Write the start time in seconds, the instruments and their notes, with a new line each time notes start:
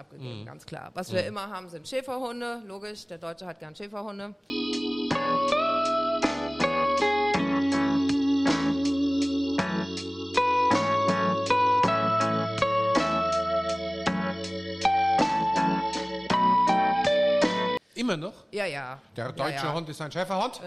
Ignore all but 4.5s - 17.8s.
Already playing: fm bass G#1, tonewheel organ B3 D4 E4 G#4
4.73 closed hi-hat
5.11 fm bass B1, clean electric guitar E3 B3 D4 G#4, kick, closed hi-hat
5.15 clean electric guitar C#5
5.48 closed hi-hat
5.52 clean electric guitar E5
5.85 closed hi-hat
6.22 fm bass D2, clean electric guitar B3 D4 G#4, snare, closed hi-hat
6.60 clean electric guitar E3 B3 D4 G#4 C#5, closed hi-hat
6.97 snare, closed hi-hat
7.02 clean electric guitar G#4
7.34 clean electric guitar F#2 E3 A3 C#4, fm bass F#2, tonewheel organ C#4 E4 F#4 A4, kick, closed hi-hat
7.39 clean electric guitar C#4
7.72 clean electric guitar E3 A3 C#4, closed hi-hat
8.09 kick, closed hi-hat
8.46 fm bass E2, clean electric guitar E3 A3 C#4, snare, closed hi-hat
8.85 closed hi-hat
9.22 closed hi-hat
9.58 clean electric guitar F#2 E3 A3 C#4, fm bass F#2, kick, closed hi-hat
9.97 closed hi-hat
10.34 clean electric guitar B4, closed hi-hat
10.70 fm bass G#2, clean electric guitar E3 A3 C#4, snare, closed hi-hat
10.75 clean electric guitar C#5
11.08 clean electric guitar F#2 E3 A3 C#4, closed hi-hat
11.46 closed hi-hat
11.50 clean electric guitar B4
11.83 clean electric guitar F#2 E3 A3 C#4, fm bass A2, tonewheel organ F#3 E4 A4 C#5, kick, closed hi-hat
11.88 clean electric guitar E5
12.20 clean electric guitar E3 A3 C#4, closed hi-hat
12.58 kick, closed hi-hat
12.62 clean electric guitar C#5
12.95 fm bass E2, clean electric guitar E3 A3 C#4, snare, closed hi-hat
13.00 clean electric guitar E5
13.32 closed hi-hat
13.69 closed hi-hat
14.06 clean electric guitar F#2 E3 A3 C#4, fm bass F#2, kick, closed hi-hat
14.44 closed hi-hat
14.81 clean electric guitar G5, closed hi-hat
15.18 fm bass C#2, clean electric guitar E3 A3 C#4 A5, snare, closed hi-hat
15.56 clean electric guitar F#2 E3 A3 C#4, closed hi-hat
15.93 snare, closed hi-hat
16.30 fm bass B1, clean electric guitar B2 F#3 A3 D#4 B5, tonewheel organ F#3 B3 D#4 A4, kick, closed hi-hat
16.67 clean electric guitar F#3 A3 D#4 G5, closed hi-hat
17.04 clean electric guitar D5, kick, closed hi-hat
17.42 fm bass A1, clean electric guitar F#3 A3 D#4 B4, snare, closed hi-hat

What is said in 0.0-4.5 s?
abgegeben, ganz klar. Was wir immer haben, sind Schäferhunde, logisch, der Deutsche hat gern Schäferhunde.